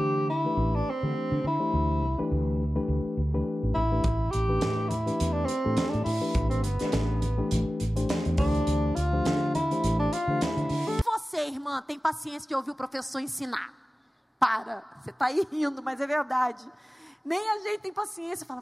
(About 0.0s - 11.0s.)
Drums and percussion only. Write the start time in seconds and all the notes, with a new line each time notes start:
4.04 kick, closed hi-hat, muted conga
4.33 closed hi-hat, muted conga
4.61 snare, closed hi-hat, high conga
4.91 closed hi-hat, high conga
5.07 closed hi-hat
5.19 closed hi-hat, muted conga
5.48 closed hi-hat
5.77 snare, closed hi-hat, muted conga, high conga
5.93 closed hi-hat
6.06 open hi-hat
6.35 kick, closed hi-hat, muted conga
6.51 closed hi-hat
6.64 closed hi-hat, muted conga
6.79 snare, closed hi-hat
6.92 snare, closed hi-hat, high conga
7.22 closed hi-hat, high conga
7.51 closed hi-hat, muted conga, low conga
7.80 closed hi-hat
7.96 closed hi-hat
8.09 snare, closed hi-hat, muted conga, high conga
8.25 closed hi-hat
8.37 kick, open hi-hat
8.55 closed hi-hat
8.67 closed hi-hat, muted conga
8.96 closed hi-hat, muted conga
9.25 snare, closed hi-hat, high conga
9.55 closed hi-hat, high conga
9.71 closed hi-hat
9.84 closed hi-hat, muted conga
10.13 closed hi-hat
10.41 snare, closed hi-hat, muted conga, high conga
10.58 closed hi-hat
10.69 open hi-hat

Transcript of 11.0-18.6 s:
você, irmã, tem paciência de ouvir o professor ensinar. Para, você está aí rindo, mas é verdade. Nem a gente tem paciência. Fala,